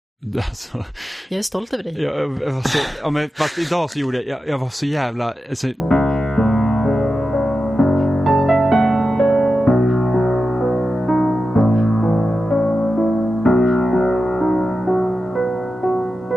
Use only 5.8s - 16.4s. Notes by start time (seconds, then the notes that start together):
Already playing: C#2 G#2 C#3 E3
5.91 C#2
6.38 A2
6.85 C#3
7.33 C#4
7.79 F#1 F#2
8.26 C#3 A5
8.49 E5
8.72 A3 F#5
9.19 C#4 C#5
9.67 B1 B2
10.14 F#3
10.61 B3
11.08 D#4
11.55 A1 A2
12.03 E3
12.51 C#4
12.97 E4
13.45 B1 B2
13.93 F#3
14.41 D#4
14.87 F#4
15.35 B4
15.83 F#4
16.31 B4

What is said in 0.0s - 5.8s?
Alltså, jag är stolt över dig. Jag, jag så, ja, men fast idag så gjorde jag, jag var så jävla, alltså,